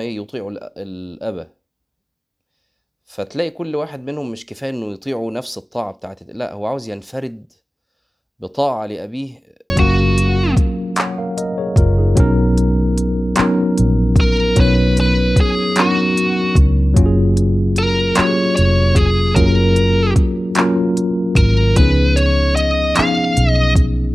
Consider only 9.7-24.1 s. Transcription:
9.70 9.76 F#3 medium
9.70 9.77 A#3 medium
9.70 9.78 C#4 medium
9.70 11.79 F4 medium
9.70 11.59 G#4 medium
9.76 10.53 F#1 medium
9.76 10.56 F#3 medium
9.76 10.56 A#3 medium
9.76 10.57 C#4 medium
9.76 10.54 F#4 medium
9.76 10.58 F5 medium
9.76 kick medium
9.76 closed hi-hat medium
9.81 10.58 A#4 medium
10.18 closed hi-hat soft
10.57 muted fingered electric bass stroke soft
10.57 kick medium
10.57 closed hi-hat soft
10.96 11.17 C#5 soft
10.96 11.16 F#5 medium
10.96 clap loud
10.96 closed hi-hat medium
11.18 11.37 A#4 medium
11.18 11.37 F5 medium
11.37 11.56 A#4 medium
11.37 11.56 D#5 medium
11.37 closed hi-hat soft
11.58 11.77 G#4 medium
11.58 11.76 C#5 medium
11.76 12.13 F#1 medium
11.76 11.97 F4 medium
11.76 11.96 A#4 medium
11.76 kick medium
11.76 closed hi-hat medium
11.98 12.18 D#4 soft
11.98 12.35 G#4 medium
12.15 13.33 B1 loud
12.15 12.96 F#3 medium
12.15 12.96 B3 medium
12.15 12.97 C#4 medium
12.15 12.98 D#4 medium
12.15 kick loud
12.15 closed hi-hat medium
12.20 12.98 A#4 loud
12.58 closed hi-hat soft
12.98 closed hi-hat soft
13.36 14.16 F#3 medium
13.36 14.17 B3 medium
13.36 14.18 C#4 medium
13.36 muted fingered electric bass stroke soft
13.36 clap loud
13.36 closed hi-hat medium
13.40 14.18 D#4 medium
13.40 14.19 A#4 medium
13.78 14.54 A#1 medium
13.78 closed hi-hat soft
14.16 kick medium
14.16 closed hi-hat medium
14.20 14.60 A#4 medium
14.56 15.33 B1 loud
14.56 15.36 F#3 medium
14.56 15.37 B3 medium
14.56 15.37 C#4 medium
14.56 15.38 D#4 medium
14.56 kick medium
14.56 closed hi-hat medium
14.60 14.96 B4 loud
14.60 15.38 C#5 medium
14.97 15.40 B4 medium
14.97 closed hi-hat medium
15.36 muted fingered electric bass stroke soft
15.36 kick medium
15.36 closed hi-hat soft
15.41 15.80 G#4 medium
15.76 16.56 F#3 medium
15.76 16.57 B3 medium
15.76 16.57 C#4 medium
15.76 15.84 D4 soft
15.76 clap loud
15.76 closed hi-hat medium
15.80 16.55 F#4 medium
15.80 16.58 A#4 medium
15.86 16.61 D#4 medium
16.17 closed hi-hat soft
16.55 16.93 C#2 medium
16.55 kick medium
16.55 closed hi-hat medium
16.94 18.13 F#1 loud
16.94 17.75 F#3 medium
16.94 17.76 A#3 medium
16.94 17.77 C#4 medium
16.94 17.77 F4 medium
16.94 kick medium
16.94 closed hi-hat medium
17.00 17.05 F#4 medium
17.06 17.81 G#4 medium
17.37 closed hi-hat soft
17.76 18.19 A#4 medium
17.76 closed hi-hat soft
18.15 18.96 F#3 medium
18.15 18.96 A#3 medium
18.15 18.97 C#4 medium
18.15 18.98 F4 medium
18.15 18.55 C#5 medium
18.15 muted fingered electric bass stroke soft
18.15 clap loud
18.15 closed hi-hat medium
18.20 18.25 G4 medium
18.27 19.02 G#4 medium
18.56 19.34 F1 medium
18.56 18.98 C#5 medium
18.56 closed hi-hat soft
18.95 19.35 G#4 medium
18.95 kick medium
18.95 closed hi-hat medium
19.35 20.13 F#1 loud
19.35 20.16 F#3 medium
19.35 20.16 A#3 medium
19.35 20.17 C#4 medium
19.35 20.17 F4 medium
19.35 20.12 A#4 medium
19.35 kick loud
19.35 closed hi-hat medium
19.39 19.45 G#4 medium
19.46 20.21 A#4 medium
19.76 closed hi-hat soft
20.16 muted fingered electric bass stroke soft
20.16 kick medium
20.16 closed hi-hat soft
20.55 21.36 F#3 medium
20.55 21.37 A#3 medium
20.55 21.37 C#4 medium
20.55 clap loud
20.55 closed hi-hat medium
20.59 21.38 F4 medium
20.59 21.38 A#4 medium
20.97 closed hi-hat soft
21.35 21.73 G#1 loud
21.35 21.77 A#4 medium
21.35 kick medium
21.35 closed hi-hat medium
21.76 22.93 C#2 loud
21.76 22.56 F3 medium
21.76 22.57 B3 medium
21.76 22.57 C#4 medium
21.76 22.58 D#4 medium
21.76 22.18 B4 medium
21.76 kick medium
21.76 closed hi-hat medium
21.81 22.59 G#4 medium
22.16 22.54 C#5 medium
22.16 closed hi-hat medium
22.56 22.96 D#5 loud
22.56 closed hi-hat soft
22.95 23.76 F3 medium
22.95 23.76 B3 medium
22.95 23.77 C#4 medium
22.95 23.78 D#4 medium
22.95 23.52 F5 medium
22.95 muted fingered electric bass stroke soft
22.95 clap loud
22.95 closed hi-hat medium
23.00 23.78 G#4 medium
23.37 24.13 B1 medium
23.37 closed hi-hat soft
23.52 23.72 D#5 medium
23.75 kick medium
23.75 closed hi-hat medium

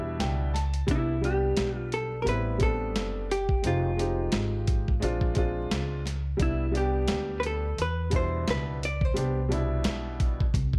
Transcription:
0.00 0.16 E2 medium
0.00 0.50 B2 medium
0.00 0.49 G3 medium
0.00 0.51 D4 medium
0.00 0.51 E4 medium
0.00 0.17 E5 medium
0.19 0.85 C#2 medium
0.19 0.52 G5 medium
0.19 snare medium
0.19 closed hi-hat medium
0.54 0.86 A5 medium
0.54 snare soft
0.54 closed hi-hat medium
0.74 closed hi-hat soft
0.87 1.54 C2 medium
0.87 1.11 G3 medium
0.87 1.12 B3 medium
0.87 1.13 D4 medium
0.87 1.13 E4 medium
0.87 kick loud
0.87 closed hi-hat medium
0.91 1.25 E4 medium
1.21 2.12 G3 medium
1.21 2.12 B3 medium
1.21 2.13 D4 medium
1.21 2.14 G4 medium
1.21 1.77 G4 medium
1.21 closed hi-hat medium
1.57 2.23 B1 medium
1.57 snare loud
1.57 closed hi-hat medium
1.77 1.95 F4 medium
1.92 2.22 A4 medium
1.92 closed hi-hat medium
2.22 2.95 A1 loud
2.22 2.54 G3 medium
2.22 2.55 B3 medium
2.22 2.27 A#4 medium
2.27 2.55 C4 medium
2.27 2.56 E4 medium
2.27 2.62 B4 medium
2.27 closed hi-hat medium
2.58 3.25 G3 medium
2.58 3.26 B3 medium
2.58 3.27 C4 medium
2.58 kick medium
2.58 closed hi-hat medium
2.63 3.27 D4 medium
2.63 3.33 A4 medium
2.95 3.61 F#1 medium
2.95 snare medium
2.95 closed hi-hat medium
3.31 3.63 G4 medium
3.31 closed hi-hat medium
3.49 kick medium
3.62 4.30 F1 medium
3.62 3.87 G#3 medium
3.62 3.88 C4 medium
3.62 3.88 D#4 medium
3.62 3.89 G4 medium
3.62 closed hi-hat medium
3.67 6.03 F4 medium
3.96 4.87 G#3 medium
3.96 4.88 C4 medium
3.96 4.88 D#4 medium
3.96 4.89 G4 medium
3.96 closed hi-hat medium
4.32 4.99 G#1 medium
4.32 snare loud
4.32 closed hi-hat medium
4.67 kick medium
4.67 closed hi-hat medium
4.88 kick medium
5.00 5.68 A#1 loud
5.00 5.30 G#3 medium
5.00 5.30 C4 medium
5.00 5.31 D4 medium
5.00 5.32 F4 medium
5.00 closed hi-hat medium
5.21 kick medium
5.34 6.01 G#3 medium
5.34 6.02 C4 medium
5.34 6.02 D4 medium
5.34 kick medium
5.34 closed hi-hat medium
5.38 6.03 F4 medium
5.71 6.36 C#2 medium
5.71 snare medium
5.71 closed hi-hat medium
6.06 snare soft
6.06 closed hi-hat medium
6.37 7.05 C2 medium
6.37 6.62 G3 medium
6.37 6.63 B3 medium
6.37 6.64 D4 medium
6.37 6.64 E4 medium
6.37 kick medium
6.37 closed hi-hat medium
6.42 6.77 E4 medium
6.72 7.63 G3 medium
6.72 7.63 B3 medium
6.72 7.64 D4 medium
6.72 closed hi-hat medium
6.76 7.65 G4 medium
6.76 7.41 G4 medium
7.08 7.74 D2 medium
7.08 snare loud
7.08 closed hi-hat medium
7.40 7.45 B4 medium
7.40 closed hi-hat medium
7.46 7.80 A4 medium
7.78 8.44 E2 medium
7.78 8.15 B4 loud
7.78 closed hi-hat medium
8.10 8.78 B2 medium
8.10 8.77 G3 medium
8.10 8.78 D4 medium
8.10 8.79 E4 medium
8.10 kick medium
8.10 closed hi-hat medium
8.16 8.50 C5 medium
8.47 9.12 C#2 medium
8.47 8.81 B4 loud
8.47 snare medium
8.47 closed hi-hat medium
8.83 9.05 D5 loud
8.83 closed hi-hat medium
9.01 10.79 C5 medium
9.01 kick medium
9.14 9.81 C2 medium
9.14 9.39 G3 medium
9.14 9.40 B3 medium
9.14 9.40 D4 medium
9.14 9.41 G4 medium
9.14 closed hi-hat medium
9.49 10.40 B2 medium
9.49 10.39 G3 medium
9.49 10.41 D4 medium
9.49 closed hi-hat medium
9.53 10.41 E4 medium
9.84 10.50 B1 medium
9.84 snare loud
9.84 closed hi-hat medium
10.20 kick medium
10.20 closed hi-hat medium
10.40 kick medium
10.54 10.79 C2 loud
10.54 kick medium
10.54 closed hi-hat medium
10.73 kick medium

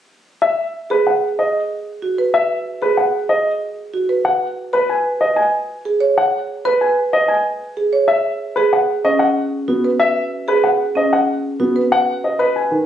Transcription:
0.42 0.63 E5 medium
0.90 1.11 G#4 medium
0.90 1.11 B4 medium
1.07 1.27 F#5 soft
1.39 1.59 D#5 medium
2.02 2.23 F#4 soft
2.18 2.39 B4 soft
2.34 2.55 E5 medium
2.82 3.03 G#4 medium
2.82 3.03 B4 medium
2.97 3.19 F#5 soft
3.29 3.50 D#5 medium
3.94 4.14 F#4 soft
4.09 4.30 B4 soft
4.25 4.46 F#5 medium
4.73 4.94 B4 medium
4.89 5.10 G#5 soft
5.21 5.42 D#5 medium
5.36 5.58 G#5 medium
5.85 6.06 G#4 medium
6.00 6.22 C#5 medium
6.18 6.38 F#5 medium
6.65 6.86 B4 medium
6.81 7.02 G#5 soft
7.13 7.34 D#5 medium
7.28 7.49 G#5 medium
7.77 7.98 G#4 medium
7.93 8.13 C#5 medium
8.08 8.29 E5 medium
8.56 8.77 G#4 medium
8.56 8.77 B4 medium
8.73 8.93 F#5 soft
9.05 9.25 C#4 medium
9.05 9.25 D#5 medium
9.19 9.41 F#5 medium
9.68 9.89 B3 medium
9.68 9.89 F#4 medium
9.85 10.05 B4 medium
10.00 10.21 E5 medium
10.48 10.69 G#4 medium
10.48 10.69 B4 medium
10.64 10.85 F#5 medium
10.95 11.16 C#4 medium
10.95 11.17 D#5 medium
11.13 11.33 F#5 medium
11.60 11.80 B3 medium
11.60 11.80 F#4 medium
11.76 11.96 B4 medium
11.92 12.12 F#5 medium
12.24 12.45 D#5 medium
12.39 12.60 B4 medium
12.56 12.76 G#5 soft
12.71 12.86 D#3 medium

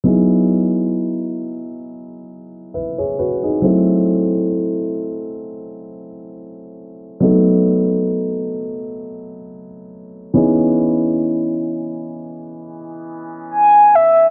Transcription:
0.04 3.59 F#3 medium
0.04 3.59 B3 medium
0.04 2.70 D#4 medium
0.04 2.70 E4 medium
0.04 2.71 G#4 medium
2.74 2.97 B4 soft
2.74 2.97 E5 medium
2.98 3.18 G#4 medium
2.98 3.18 C#5 medium
3.19 3.42 F#4 medium
3.19 3.42 B4 medium
3.43 3.86 D#4 soft
3.43 3.85 G#4 medium
3.62 7.17 F#3 medium
3.62 7.17 A3 medium
3.62 7.17 C4 medium
3.62 7.18 E4 medium
3.62 7.18 A4 medium
7.20 10.30 F#3 medium
7.20 10.31 A3 medium
7.20 10.31 B3 medium
7.20 10.32 D#4 medium
7.20 10.32 A4 medium
10.34 13.88 E3 medium
10.34 13.89 B3 medium
10.34 13.89 C#4 medium
10.34 13.90 D#4 medium
10.34 13.90 G#4 medium
13.50 13.97 G#5 loud
13.95 14.31 E5 medium

